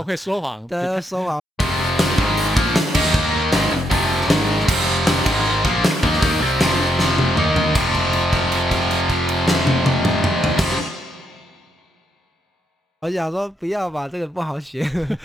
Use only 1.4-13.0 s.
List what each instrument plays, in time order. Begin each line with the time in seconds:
1.59 fingered electric bass F1, distorted electric guitar F2 C3 F3, kick, open hi-hat
1.99 snare, open hi-hat
2.18 fingered electric bass G#1, distorted electric guitar G#2 D#3 G#3, kick
2.37 open hi-hat
2.55 fingered electric bass A#1, distorted electric guitar A#2 F3 A#3, kick
2.75 snare, open hi-hat
2.95 fingered electric bass D#2, distorted electric guitar D#3 A#3 D#4, kick, crash
3.05 snare
3.14 kick
3.52 fingered electric bass G#1, distorted electric guitar G#2 D#3 G#3, snare, open hi-hat
3.72 fingered electric bass F1, distorted electric guitar F2 C3
3.90 fingered electric bass F1, distorted electric guitar F2 C3 F3, kick, open hi-hat
4.21 snare
4.28 fingered electric bass G#1, distorted electric guitar G#2 D#3 G#3, snare, open hi-hat
4.60 snare
4.67 fingered electric bass F1, distorted electric guitar F2 C3 F3, kick, crash
5.07 snare, open hi-hat
5.25 fingered electric bass G#1, distorted electric guitar G#2 D#3 G#3, kick, crash
5.64 fingered electric bass A#1, distorted electric guitar A#2 F3 A#3, kick
5.84 snare, open hi-hat
6.03 fingered electric bass D#2, distorted electric guitar D#3 A#3 D#4, kick
6.13 snare
6.22 fingered electric bass D#2, distorted electric guitar D#3 A#3 D#4, kick, open hi-hat
6.41 fingered electric bass C2, distorted electric guitar C3 G3 C4
6.60 fingered electric bass F1, distorted electric guitar F2 C3 F3, snare, open hi-hat
6.99 snare
7.18 high tom
7.36 fingered electric bass D#2, distorted electric guitar D#3 A#3 D#4, mid tom
7.56 floor tom
7.73 fingered electric bass F1, distorted electric guitar F2 C3 F3, kick, crash
7.95 kick, crash
8.13 crash
8.32 kick, crash
8.52 crash
8.71 kick, crash
8.91 crash
9.09 kick, crash
9.29 crash
9.48 snare
9.67 high tom
9.86 high tom
10.05 mid tom
10.24 mid tom
10.44 floor tom
10.57 fingered electric bass F1, distorted electric guitar F2 C3, kick, snare, crash
10.61 distorted electric guitar F3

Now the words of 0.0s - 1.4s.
哦，会说谎，对，说谎。